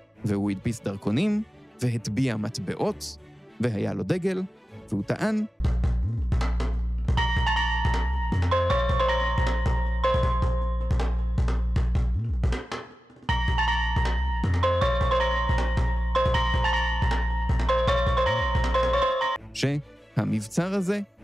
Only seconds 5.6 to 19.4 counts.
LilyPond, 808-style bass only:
\new Staff \with { instrumentName = "808-style bass" } { \clef bass \time 4/4 \key bes \minor \tempo 4 = 157 bes,,8 bes,,8 bes,16. bes,,16. bes,,2 bes,,16 | bes,,8 bes,,4~ bes,,16 bes,,8 c,16. bes,,16. f,4 | bes,,8 bes,,4~ bes,,16 bes,,8. bes,,4~ bes,,16 bes,,16 | bes,,8 bes,,4~ bes,,16 bes,,4~ bes,,16 bes,,4 |
bes,,8 bes,,8 bes,16. bes,,16. bes,,16 r2 | bes,,8 bes,,4~ bes,,16 bes,,8 c,16. bes,,16. f,4 | bes,,8 bes,,4~ bes,,16 bes,,8. bes,,4~ bes,,16 bes,,16 | bes,,8 bes,,4~ bes,,16 bes,,4~ bes,,16 bes,,4 |
bes,,8 bes,,8 bes,16. bes,,16. bes,,4~ bes,,16 r4 | }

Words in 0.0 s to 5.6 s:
והוא הדפיס דרכונים, והטביע מטבעות, והיה לו דגל, והוא טען